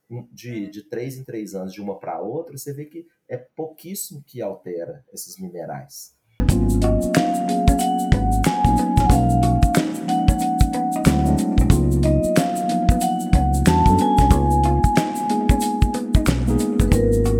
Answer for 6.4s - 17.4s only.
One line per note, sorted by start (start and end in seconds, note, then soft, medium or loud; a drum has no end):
6.40 6.49 F#3 medium
6.40 6.50 B3 medium
6.40 6.50 D#4 medium
6.49 6.96 G#1 medium
6.49 7.32 F#3 medium
6.49 7.32 A#3 medium
6.49 7.33 B3 medium
6.49 7.33 C#4 medium
6.49 7.34 F4 medium
6.49 kick loud
6.49 closed hi-hat medium
6.49 shaker medium
6.70 shaker soft
6.82 6.98 F#4 medium
6.82 7.15 D#5 medium
6.82 closed hi-hat medium
7.02 muted fingered electric bass stroke soft
7.02 shaker soft
7.14 7.30 D#4 medium
7.14 7.81 F5 medium
7.14 finger snap medium
7.14 snare loud
7.14 closed hi-hat medium
7.14 shaker medium
7.34 shaker soft
7.46 8.40 F#3 medium
7.46 8.41 A#3 medium
7.46 8.41 B3 medium
7.46 8.42 C#4 medium
7.46 8.42 G#4 medium
7.46 muted hollow-body jazz guitar stroke soft
7.46 closed hi-hat medium
7.68 7.77 C#4 medium
7.68 kick loud
7.68 shaker soft
7.79 8.46 F#5 loud
7.79 closed hi-hat medium
7.79 shaker medium
7.99 shaker soft
8.12 8.41 G#1 medium
8.12 8.28 B3 medium
8.12 kick medium
8.12 closed hi-hat medium
8.32 shaker soft
8.44 9.07 G#5 loud
8.44 finger snap medium
8.44 muted hollow-body jazz guitar stroke soft
8.44 snare loud
8.44 closed hi-hat medium
8.44 shaker medium
8.65 8.75 A#1 medium
8.65 9.03 F#3 medium
8.65 9.03 A#3 medium
8.65 9.04 B3 medium
8.65 9.04 C#4 medium
8.65 9.04 D#4 medium
8.65 kick medium
8.65 closed hi-hat soft
8.65 shaker soft
8.77 8.93 B3 medium
8.77 closed hi-hat medium
8.77 shaker soft
8.97 9.08 A#1 medium
8.97 9.08 C#4 medium
8.97 kick medium
8.97 snare soft
8.97 shaker soft
9.05 9.93 F3 medium
9.05 9.10 F#5 medium
9.10 9.57 B1 loud
9.10 9.93 G#3 medium
9.10 9.93 A#3 medium
9.10 9.94 C#4 medium
9.10 9.25 C#4 medium
9.10 9.94 D#4 medium
9.10 9.72 F5 medium
9.10 kick loud
9.10 closed hi-hat medium
9.10 shaker medium
9.30 shaker soft
9.43 9.57 F#4 medium
9.43 closed hi-hat medium
9.62 muted fingered electric bass stroke soft
9.62 kick medium
9.62 shaker soft
9.75 9.90 D#4 medium
9.75 finger snap medium
9.75 snare loud
9.75 closed hi-hat medium
9.75 shaker medium
9.94 shaker soft
10.06 11.01 F3 medium
10.06 11.01 G#3 medium
10.06 11.02 A#3 medium
10.06 11.02 C#4 medium
10.06 11.03 D#4 medium
10.06 11.34 F#5 medium
10.06 muted hollow-body jazz guitar stroke soft
10.06 closed hi-hat medium
10.28 10.37 C#4 medium
10.28 kick medium
10.28 shaker soft
10.39 muted hollow-body jazz guitar stroke soft
10.39 closed hi-hat medium
10.39 shaker medium
10.59 kick medium
10.59 closed hi-hat soft
10.59 shaker soft
10.73 10.88 B3 medium
10.73 closed hi-hat medium
10.92 11.03 D#4 medium
10.92 shaker soft
11.05 11.34 D2 medium
11.05 11.22 F#3 loud
11.05 11.23 G#3 medium
11.05 11.23 A3 medium
11.05 11.23 C4 medium
11.05 11.22 D4 medium
11.05 11.24 E4 loud
11.05 finger snap medium
11.05 snare loud
11.05 closed hi-hat medium
11.05 shaker medium
11.25 11.63 F#3 medium
11.25 11.63 G#3 medium
11.25 11.64 A3 medium
11.25 11.64 C4 medium
11.25 11.65 D4 loud
11.25 shaker soft
11.38 muted hollow-body jazz guitar stroke soft
11.38 closed hi-hat medium
11.38 shaker soft
11.58 11.69 B1 medium
11.58 11.69 C4 medium
11.58 kick medium
11.58 shaker soft
11.70 12.17 C#2 loud
11.70 11.78 F3 medium
11.70 12.54 A#3 medium
11.70 12.54 B3 medium
11.70 12.55 D#4 medium
11.70 12.55 F4 medium
11.70 kick loud
11.70 closed hi-hat medium
11.70 shaker medium
11.76 12.57 F#3 medium
11.91 shaker soft
12.03 12.19 D#4 medium
12.03 12.34 D#5 medium
12.03 closed hi-hat medium
12.24 muted fingered electric bass stroke soft
12.24 shaker soft
12.36 12.52 C#4 medium
12.36 13.03 F5 medium
12.36 finger snap medium
12.36 snare loud
12.36 closed hi-hat medium
12.36 shaker medium
12.56 shaker soft
12.67 13.64 F3 medium
12.67 13.62 F#3 medium
12.67 13.62 A#3 medium
12.67 13.62 B3 medium
12.67 13.63 D#4 medium
12.67 closed hi-hat medium
12.72 muted hollow-body jazz guitar stroke soft
12.89 12.99 B3 medium
12.89 kick loud
12.89 shaker medium
13.01 13.69 F#5 medium
13.01 closed hi-hat medium
13.01 shaker medium
13.20 shaker soft
13.33 13.62 C#2 loud
13.33 13.49 C#4 medium
13.33 kick medium
13.33 closed hi-hat medium
13.54 shaker soft
13.65 13.85 E2 medium
13.65 13.83 G3 medium
13.65 13.83 B3 medium
13.65 13.84 C#4 medium
13.65 13.84 D4 medium
13.65 13.84 F#4 medium
13.65 14.01 A5 loud
13.65 finger snap medium
13.65 muted hollow-body jazz guitar stroke soft
13.65 snare loud
13.65 closed hi-hat medium
13.65 shaker medium
13.86 13.97 F#2 medium
13.86 14.24 G3 medium
13.86 14.25 B3 medium
13.86 14.25 C#4 medium
13.86 14.26 D4 medium
13.86 14.26 A4 medium
13.86 kick medium
13.86 closed hi-hat medium
13.86 shaker soft
13.98 14.15 B3 medium
13.98 15.91 G#5 medium
13.98 closed hi-hat medium
13.98 shaker soft
14.18 14.31 B1 medium
14.18 14.29 C#4 medium
14.18 kick medium
14.18 snare soft
14.18 shaker soft
14.30 14.78 C#2 loud
14.30 15.14 G#3 medium
14.30 15.14 A#3 medium
14.30 15.15 B3 medium
14.30 14.47 C#4 medium
14.30 15.15 D#4 medium
14.30 15.16 F4 medium
14.30 kick loud
14.30 closed hi-hat medium
14.30 shaker medium
14.51 shaker soft
14.64 14.79 F4 medium
14.64 closed hi-hat medium
14.84 muted fingered electric bass stroke soft
14.84 kick medium
14.84 shaker soft
14.96 15.11 D#4 medium
14.96 finger snap medium
14.96 snare loud
14.96 closed hi-hat medium
14.96 shaker medium
15.16 shaker soft
15.28 16.22 G#3 medium
15.28 16.23 A#3 medium
15.28 16.23 B3 medium
15.28 16.24 D#4 medium
15.28 16.24 G#4 medium
15.28 muted hollow-body jazz guitar stroke soft
15.28 closed hi-hat medium
15.49 15.59 C#4 medium
15.49 kick medium
15.49 shaker medium
15.61 muted hollow-body jazz guitar stroke soft
15.61 closed hi-hat medium
15.61 shaker medium
15.82 kick medium
15.82 shaker soft
15.94 16.09 B3 medium
15.94 closed hi-hat medium
16.14 16.24 D#4 medium
16.14 kick medium
16.14 shaker soft
16.26 16.56 B1 medium
16.26 16.43 C#4 medium
16.26 finger snap medium
16.26 snare loud
16.26 closed hi-hat medium
16.26 shaker medium
16.47 16.85 G#3 medium
16.47 16.86 A#3 medium
16.47 16.86 B3 medium
16.47 16.86 D#4 medium
16.47 16.87 G#4 loud
16.47 shaker soft
16.59 muted hollow-body jazz guitar stroke soft
16.59 closed hi-hat medium
16.59 shaker soft
16.80 16.91 F#1 medium
16.80 16.89 B3 medium
16.80 kick medium
16.80 shaker medium
16.88 16.92 B4 medium
16.88 kick loud
16.92 17.39 G#1 loud
16.92 17.39 F#3 medium
16.92 17.39 A#3 medium
16.92 17.39 B3 medium
16.92 17.39 C#4 medium
16.92 17.39 F4 medium
16.92 17.39 A#4 medium
16.92 closed hi-hat medium
16.92 shaker medium
17.13 shaker soft
17.25 17.39 F#4 medium
17.25 closed hi-hat medium
17.25 shaker soft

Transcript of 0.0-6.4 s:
de, de três em três anos, de uma para outra, você vê que é pouquíssimo que altera esses minerais.